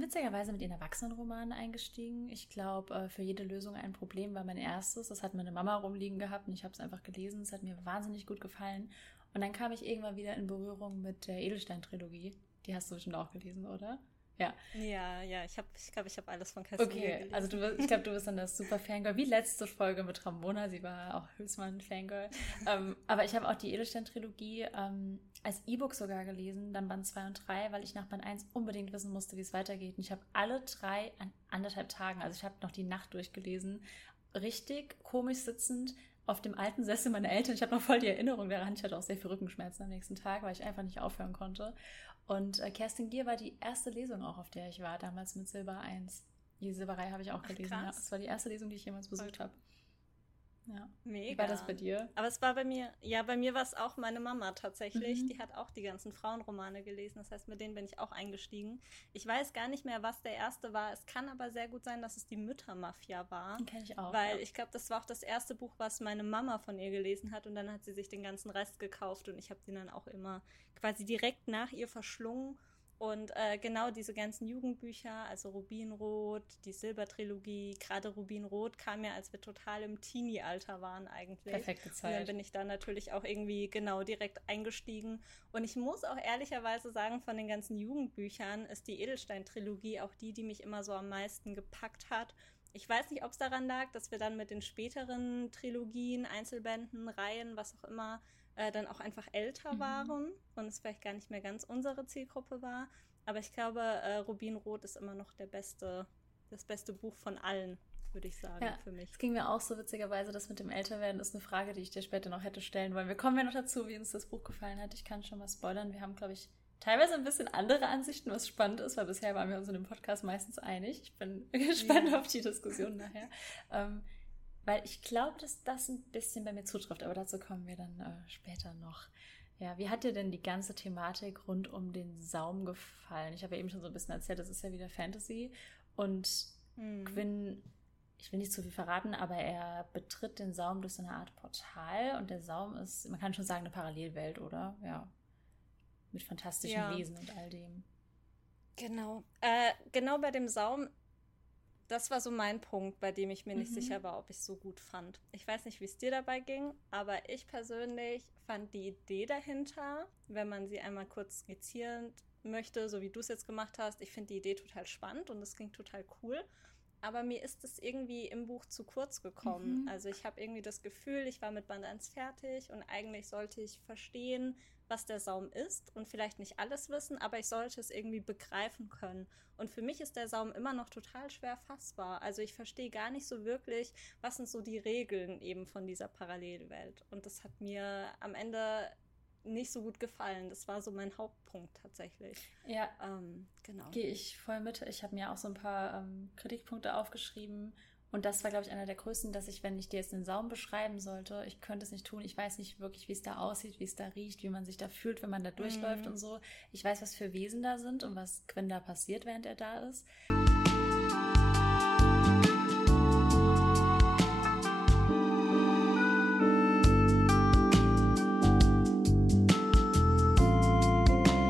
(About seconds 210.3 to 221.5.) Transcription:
210.30 210.68 G1 medium
210.30 211.21 G3 medium
210.30 211.21 B3 medium
210.30 211.22 D4 medium
210.30 211.22 E4 medium
210.30 211.14 A4 loud
210.30 211.22 A4 medium
210.30 215.04 A4 medium
210.30 213.28 A5 medium
210.30 213.28 B5 medium
210.30 215.04 E6 medium
210.47 kick loud
210.47 maracas soft
210.65 211.05 A1 medium
210.65 finger snap medium
210.65 snare loud
210.65 closed hi-hat medium
210.65 maracas medium
210.91 maracas soft
211.09 211.54 G4 medium
211.09 closed hi-hat medium
211.35 211.74 G1 medium
211.35 kick medium
211.35 maracas soft
211.54 212.39 G4 loud
211.54 closed hi-hat medium
211.54 maracas medium
211.80 closed hi-hat soft
211.80 maracas soft
211.99 212.21 G1 medium
211.99 212.72 G3 medium
211.99 212.73 B3 medium
211.99 212.73 D4 medium
211.99 212.73 E4 medium
211.99 212.73 A4 medium
211.99 kick medium
211.99 closed hi-hat medium
212.24 212.42 G2 medium
212.24 snare soft
212.24 maracas soft
212.43 212.84 A4 medium
212.43 finger snap medium
212.43 snare loud
212.43 closed hi-hat medium
212.43 maracas medium
212.69 snare soft
212.69 maracas soft
212.87 213.35 C#2 medium
212.87 213.24 G3 medium
212.87 213.24 B3 medium
212.87 213.24 D4 medium
212.87 213.24 E4 medium
212.87 214.21 F#4 medium
212.87 213.25 A4 medium
212.87 kick medium
212.87 closed hi-hat medium
212.87 maracas soft
213.12 maracas soft
213.30 214.22 F#1 medium
213.30 214.73 F#3 medium
213.30 214.73 A3 medium
213.30 214.74 C4 medium
213.30 214.74 E4 medium
213.30 214.74 A4 medium
213.30 215.05 F#5 medium
213.30 215.06 C6 medium
213.30 closed hi-hat medium
213.30 maracas medium
213.56 maracas soft
213.75 closed hi-hat medium
213.75 maracas soft
214.00 kick loud
214.00 maracas soft
214.18 214.58 A1 medium
214.18 214.44 A4 medium
214.18 finger snap medium
214.18 snare medium
214.18 closed hi-hat medium
214.18 maracas medium
214.43 214.53 A4 medium
214.43 maracas soft
214.62 215.48 G4 medium
214.62 closed hi-hat medium
214.62 maracas soft
214.88 215.05 G1 medium
214.88 kick medium
214.88 snare soft
214.88 maracas soft
215.08 215.44 G3 medium
215.08 215.45 B3 medium
215.08 215.45 D4 medium
215.08 215.45 D#4 medium
215.08 216.83 A4 medium
215.08 215.46 A4 medium
215.08 216.83 G5 medium
215.08 216.82 B5 medium
215.08 216.83 D#6 medium
215.51 216.25 G3 medium
215.51 216.25 B3 medium
215.51 216.25 D4 medium
215.51 216.26 D#4 medium
215.51 215.93 G4 medium
215.51 216.26 A4 medium
215.96 216.42 B4 medium
216.40 216.77 G3 medium
216.40 216.77 B3 medium
216.40 216.77 D4 medium
216.40 216.77 D#4 medium
216.40 217.28 A4 medium
216.40 216.78 A4 medium
216.83 217.60 G1 loud
216.83 217.38 G3 medium
216.83 217.38 B3 medium
216.83 217.38 D4 medium
216.83 217.39 E4 medium
216.83 217.39 A4 medium
216.83 kick loud
216.83 closed hi-hat medium
216.83 maracas medium
217.08 maracas soft
217.29 218.13 G4 medium
217.29 closed hi-hat medium
217.29 maracas soft
217.53 218.21 G3 medium
217.53 218.22 B3 medium
217.53 218.22 D4 medium
217.53 218.22 E4 medium
217.53 218.23 G4 medium
217.53 kick loud
217.53 closed hi-hat soft
217.53 maracas soft
217.72 218.11 A1 medium
217.72 finger snap medium
217.72 snare loud
217.72 closed hi-hat medium
217.72 maracas medium
217.97 maracas soft
218.16 219.01 G4 medium
218.16 closed hi-hat medium
218.16 maracas soft
218.41 218.81 G1 medium
218.41 219.81 G3 medium
218.41 219.81 B3 medium
218.41 219.82 D4 medium
218.41 219.82 E4 medium
218.41 219.82 F#5 medium
218.41 snare soft
218.41 closed hi-hat soft
218.41 maracas soft
218.60 kick medium
218.60 closed hi-hat medium
218.60 maracas medium
218.85 maracas soft
219.05 219.28 G1 medium
219.05 closed hi-hat medium
219.29 219.47 G2 medium
219.29 closed hi-hat soft
219.29 maracas soft
219.49 220.39 A4 medium
219.49 finger snap medium
219.49 snare medium
219.49 closed hi-hat medium
219.49 maracas medium
219.74 kick medium
219.74 snare soft
219.74 maracas soft
219.94 220.32 E1 medium
219.94 snare soft
219.94 closed hi-hat medium
219.94 maracas soft
220.18 maracas soft
220.37 221.28 A1 loud
220.37 220.91 G3 medium
220.37 220.92 C4 medium
220.37 220.92 C#4 medium
220.37 221.07 F4 medium
220.37 220.93 F4 medium
220.37 220.93 A4 medium
220.37 kick loud
220.37 closed hi-hat medium
220.37 maracas medium
220.62 maracas soft
220.82 closed hi-hat medium
220.82 maracas medium
221.06 221.50 G3 medium
221.06 221.50 C4 medium
221.06 221.50 C#4 medium
221.06 221.50 F4 medium
221.06 221.50 C5 medium
221.06 kick loud
221.06 closed hi-hat soft
221.06 maracas soft
221.25 221.50 C2 loud
221.25 finger snap medium
221.25 snare loud
221.25 closed hi-hat medium
221.25 maracas medium

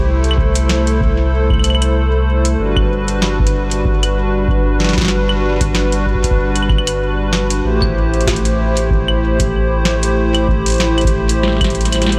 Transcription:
0.00 2.56 C2 medium
0.00 2.55 A3 medium
0.00 2.55 E4 medium
0.00 2.55 C5 medium
0.06 2.56 A4 medium
0.24 closed hi-hat soft
0.31 claves medium
0.38 kick loud
0.55 closed hi-hat medium
0.69 snare loud
0.87 closed hi-hat medium
1.01 kick loud
1.50 kick loud
1.50 claves soft
1.54 claves soft
1.59 claves soft
1.64 closed hi-hat medium
1.64 claves medium
1.70 claves medium
1.75 claves medium
1.82 closed hi-hat medium
1.82 claves soft
2.45 closed hi-hat medium
2.59 7.61 G1 medium
2.59 7.60 G3 medium
2.59 7.60 D4 medium
2.59 7.60 F#4 medium
2.59 7.60 B4 medium
2.77 kick loud
2.77 claves medium
3.08 closed hi-hat medium
3.22 snare loud
3.40 kick loud
3.47 closed hi-hat soft
3.71 closed hi-hat medium
3.85 kick loud
4.03 closed hi-hat soft
4.03 claves medium
4.48 kick loud
4.80 snare medium
4.84 snare medium
4.89 snare medium
4.93 snare medium
4.98 kick loud
4.98 snare medium
5.01 snare medium
5.05 snare medium
5.08 snare loud
5.29 claves medium
5.61 kick loud
5.61 closed hi-hat medium
5.75 snare loud
5.92 closed hi-hat soft
6.06 kick soft
6.15 kick medium
6.24 kick medium
6.24 closed hi-hat medium
6.31 kick medium
6.56 closed hi-hat soft
6.56 claves soft
6.63 claves soft
6.69 kick loud
6.69 claves medium
6.78 claves medium
6.87 closed hi-hat medium
6.87 claves medium
7.33 snare loud
7.50 closed hi-hat medium
7.64 12.18 A1 medium
7.64 12.18 A3 medium
7.64 12.18 E4 medium
7.64 12.18 G4 medium
7.64 12.18 C5 medium
7.82 kick loud
7.82 claves medium
8.14 closed hi-hat soft
8.21 closed hi-hat soft
8.27 kick loud
8.27 snare loud
8.27 closed hi-hat soft
8.36 closed hi-hat medium
8.45 closed hi-hat soft
8.77 closed hi-hat medium
8.90 kick loud
9.08 claves medium
9.40 kick loud
9.40 closed hi-hat medium
9.85 snare loud
10.03 closed hi-hat medium
10.35 closed hi-hat soft
10.35 claves medium
10.48 kick loud
10.66 closed hi-hat medium
10.68 closed hi-hat soft
10.70 closed hi-hat soft
10.72 closed hi-hat soft
10.74 closed hi-hat soft
10.76 closed hi-hat soft
10.78 snare loud
10.78 closed hi-hat soft
10.98 closed hi-hat soft
10.98 claves medium
11.01 kick loud
11.01 closed hi-hat soft
11.07 closed hi-hat soft
11.29 closed hi-hat medium
11.43 snare medium
11.48 snare medium
11.52 snare soft
11.57 snare soft
11.61 kick loud
11.61 snare medium
11.61 closed hi-hat soft
11.61 claves medium
11.64 closed hi-hat soft
11.70 closed hi-hat soft
11.75 closed hi-hat soft
11.81 closed hi-hat soft
11.85 snare soft
11.85 closed hi-hat soft
11.92 snare soft
11.92 closed hi-hat medium
11.92 claves medium
11.96 claves soft
12.02 snare medium
12.02 closed hi-hat soft
12.02 claves soft
12.06 snare medium
12.06 claves soft
12.09 snare medium
12.09 closed hi-hat soft
12.09 claves soft

